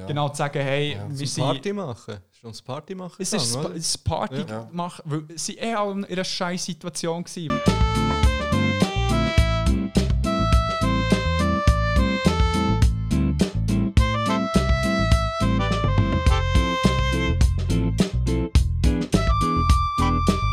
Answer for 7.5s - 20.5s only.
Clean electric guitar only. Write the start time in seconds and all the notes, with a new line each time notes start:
7.94 D3 A3 C4 F4
8.51 D3 A3 C4 F4
9.08 D3 A3 C4 F4
9.66 A2 G3 C4 E4
10.23 A2 G3 C4 E4
10.81 A2 G3 C4 E4
11.38 A2 G3 C4 E4
11.96 A2 G3 C4 E4
12.53 A2 G3 C4 E4
13.10 A2 G3 C4 E4
13.68 A2 G3 C4 E4
14.25 A2 G3 C4 E4
14.83 A2 G3 C4 E4
15.40 A2 G3 C4 E4
15.97 A2 G3 C4 E4
16.54 F3 C4 E4 A4
17.12 F3 C4 E4 A4
17.69 F3 C4 E4 A4
18.26 F3 C4 E4 A4
18.83 E3 B3 D4 G#4
19.40 E3 B3 D4 G#4
19.98 E3 B3 D4 G#4